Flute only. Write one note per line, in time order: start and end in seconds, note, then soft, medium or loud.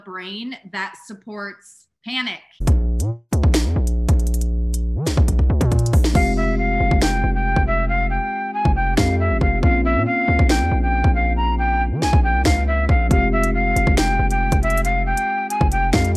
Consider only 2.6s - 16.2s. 6.15 6.33 F5 loud
6.37 6.55 E5 medium
6.58 6.99 F5 medium
7.02 7.33 G5 medium
7.35 7.65 G5 medium
7.67 7.85 E5 medium
7.89 8.07 F5 medium
8.10 8.51 G5 medium
8.54 8.72 G#5 medium
8.76 8.94 G5 medium
8.98 9.15 F5 medium
9.20 9.38 E5 medium
9.42 9.59 F5 medium
9.63 9.81 F5 loud
9.85 10.03 E5 medium
10.07 10.47 F5 loud
10.50 10.81 G5 medium
10.83 11.13 G5 medium
11.15 11.33 F5 medium
11.37 11.55 A#5 medium
11.59 11.83 G5 medium
12.02 12.20 G#5 medium
12.24 12.42 G5 medium
12.45 12.63 F5 medium
12.67 12.85 E5 medium
12.89 13.07 F5 medium
13.11 13.29 F5 loud
13.33 13.50 E5 medium
13.54 13.95 F5 medium
13.98 14.29 G5 medium
14.31 14.61 G5 medium
14.63 14.81 E5 medium
14.85 15.03 F5 medium
15.06 15.47 G5 medium
15.50 15.68 G#5 medium
15.72 15.90 G5 medium
15.94 16.11 F5 medium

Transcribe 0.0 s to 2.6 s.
brain that supports panic,